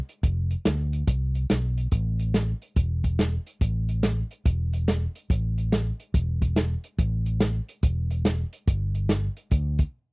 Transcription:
0.09 closed hi-hat
0.23 F1, kick, closed hi-hat
0.51 closed hi-hat
0.65 D2, snare, closed hi-hat
0.93 closed hi-hat
1.07 C2, kick, closed hi-hat
1.35 closed hi-hat
1.50 B1, snare, closed hi-hat
1.77 closed hi-hat
1.91 A1, kick, closed hi-hat
2.19 closed hi-hat
2.34 snare, closed hi-hat
2.62 closed hi-hat
2.76 E1, kick, closed hi-hat
3.04 kick, closed hi-hat
3.19 snare, closed hi-hat
3.46 closed hi-hat
3.61 A1, kick, closed hi-hat
3.89 closed hi-hat
4.03 snare, closed hi-hat
4.31 closed hi-hat
4.45 E1, kick, closed hi-hat
4.73 closed hi-hat
4.88 snare, closed hi-hat
5.15 closed hi-hat
5.30 A1, kick, closed hi-hat
5.58 closed hi-hat
5.72 snare, closed hi-hat
6.00 closed hi-hat
6.14 E1, kick, closed hi-hat
6.42 kick, closed hi-hat
6.56 snare, closed hi-hat
6.84 closed hi-hat
6.99 A1, kick, closed hi-hat
7.26 closed hi-hat
7.40 snare, closed hi-hat
7.68 closed hi-hat
7.83 E1, kick, closed hi-hat
8.11 closed hi-hat
8.25 snare, closed hi-hat
8.53 closed hi-hat
8.68 G1, kick, closed hi-hat
8.95 closed hi-hat
9.09 snare, closed hi-hat
9.37 closed hi-hat
9.51 D2, kick, closed hi-hat
9.79 kick, closed hi-hat

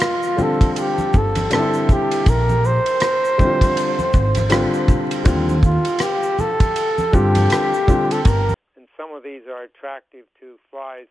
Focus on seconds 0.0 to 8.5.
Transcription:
Already playing: F4
0.00 cross-stick, hi-hat pedal, ride, shaker
0.23 shaker
0.37 D3 G3 C4 F4, high conga, low conga, shaker
0.42 A4
0.61 kick, ride, high conga, shaker
0.74 A4, ride, shaker
0.79 G4
0.98 high conga, shaker
1.14 G1, kick, shaker
1.18 A4
1.35 cross-stick, ride, high conga, shaker
1.50 D3 G3 C4 D4 A4, cross-stick, hi-hat pedal, ride, shaker
1.59 E4
1.74 shaker
1.89 G4, kick, low conga, shaker
2.11 ride, shaker
2.26 A#1 A#4, kick, ride, shaker
2.49 high conga, shaker
2.65 C5, shaker
2.86 ride, shaker
3.00 cross-stick, hi-hat pedal, ride, shaker
3.25 shaker
3.38 D3 G3 C4 E4, kick, high conga, low conga, shaker
3.46 F4
3.61 kick, ride, high conga, shaker
3.77 ride, shaker
3.99 high conga, shaker
4.13 G#1, kick, shaker
4.35 cross-stick, ride, high conga, shaker
4.50 D3 G3 C4 F4, cross-stick, hi-hat pedal, ride, shaker
4.74 shaker
4.88 kick, low conga, shaker
5.11 ride, shaker
5.24 D#2 D3 G3 C4 F4, kick, ride, shaker
5.49 high conga, shaker
5.63 F4, kick, shaker
5.85 ride, shaker
5.99 G4, cross-stick, hi-hat pedal, ride, shaker
6.23 shaker
6.39 A4, high conga, low conga, shaker
6.60 kick, ride, high conga, shaker
6.76 ride, shaker
6.98 high conga, shaker
7.12 G2 D3 G3 C4 F4 G4, kick, shaker
7.35 ride, high conga, shaker
7.50 cross-stick, hi-hat pedal, ride, shaker
7.74 shaker
7.87 D3 G3 C4 F4, kick, low conga, shaker
8.11 A4, ride, shaker
8.23 G1 A4, kick, ride
8.27 A#4, shaker
8.49 high conga, shaker

